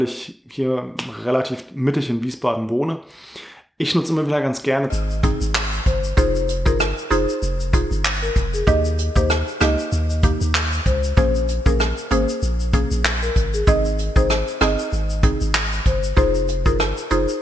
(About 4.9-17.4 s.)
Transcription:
4.92 G#1, shaker
5.10 shaker
5.23 C4 D#4 G#4, kick, closed hi-hat, shaker
5.41 G#1, shaker
5.55 cross-stick, clap, shaker
5.73 shaker
5.86 G1 C5, kick, closed hi-hat, shaker
6.04 shaker
6.17 F1 D#4 F4 G#4 C5, kick, shaker
6.35 shaker
6.49 closed hi-hat, shaker
6.66 G1 D#4 F4 G#4 A#4, kick, shaker
6.80 cross-stick, shaker
6.98 shaker
7.10 F1 D#4 F4 G#4 C5, closed hi-hat, shaker
7.29 shaker
7.42 F1, shaker
7.60 shaker
7.73 D#4 F4 G#4, kick, closed hi-hat, shaker
7.91 G1, shaker
8.05 clap, shaker
8.22 A#4, shaker
8.36 F1, kick, closed hi-hat, shaker
8.54 G#4, shaker
8.67 D#2 A#3 D#4 G4 D#5, kick, shaker
8.85 shaker
8.99 closed hi-hat, shaker
9.16 D#2 A#3 D#4 G4 C5, kick, shaker
9.30 cross-stick, shaker
9.47 shaker
9.61 C#2 A#3 D#4 G4 D#5, cross-stick, closed hi-hat, shaker
9.79 shaker
9.92 D#2, shaker
10.10 shaker
10.23 A#3 D#4 G4, kick, closed hi-hat, shaker
10.41 D#2, shaker
10.55 cross-stick, clap, shaker
10.72 shaker
10.86 C#2 C5, kick, closed hi-hat, shaker
11.04 shaker
11.17 A#1 A#3 C#4 G#4 C5, kick, shaker
11.35 shaker
11.49 closed hi-hat, shaker
11.66 A#1 A#3 C#4 G#4 A#4, kick, shaker
11.80 cross-stick, shaker
11.98 shaker
12.11 G#1 A#3 C#4 G#4 C5, closed hi-hat, shaker
12.29 shaker
12.42 A#1, shaker
12.60 shaker
12.73 A#3 C#4 G#4, kick, closed hi-hat, shaker
12.91 A#1, shaker
13.05 cross-stick, clap, shaker
13.22 A#4, shaker
13.36 G#1, kick, closed hi-hat, shaker
13.54 G#4, shaker
13.67 G#1 C4 D#4 G#4 D#5, kick, shaker
13.85 shaker
13.99 closed hi-hat, shaker
14.16 G#1 C4 D#4 G#4 C5, kick, shaker
14.30 cross-stick, shaker
14.48 shaker
14.61 G1 C4 D#4 G#4 D#5, cross-stick, closed hi-hat, shaker
14.79 shaker
14.92 G#1, shaker
15.10 shaker
15.23 C4 D#4 G#4, kick, closed hi-hat, shaker
15.41 G#1, shaker
15.55 cross-stick, clap, shaker
15.72 shaker
15.86 G1 C5, kick, closed hi-hat, shaker
16.03 shaker
16.17 F1 D#4 F4 G#4 C5, kick, shaker
16.35 shaker
16.48 closed hi-hat, shaker
16.66 G1 D#4 F4 G#4 A#4, kick, shaker
16.80 cross-stick, shaker
16.97 shaker
17.11 F1 D#4 F4 G#4 C5, closed hi-hat, shaker
17.29 shaker

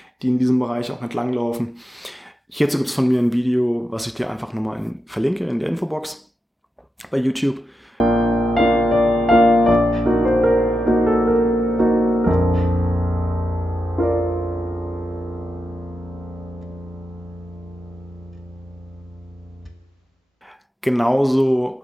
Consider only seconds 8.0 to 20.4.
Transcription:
Already playing: A#1 A#3 D4 F4 G5
8.56 A#3 D4 F4 F5
8.91 D5
9.29 A#3 D4 F4 F5
9.66 A#1 D5
10.06 A#3 D#4 F#4
10.25 C5
10.43 A#4
10.86 A#3 D#4 F#4
11.06 A4
11.27 A#4
11.79 A#3 D#4 F#4
12.24 A#1 F2 A#4
13.98 F4 A#4 D5

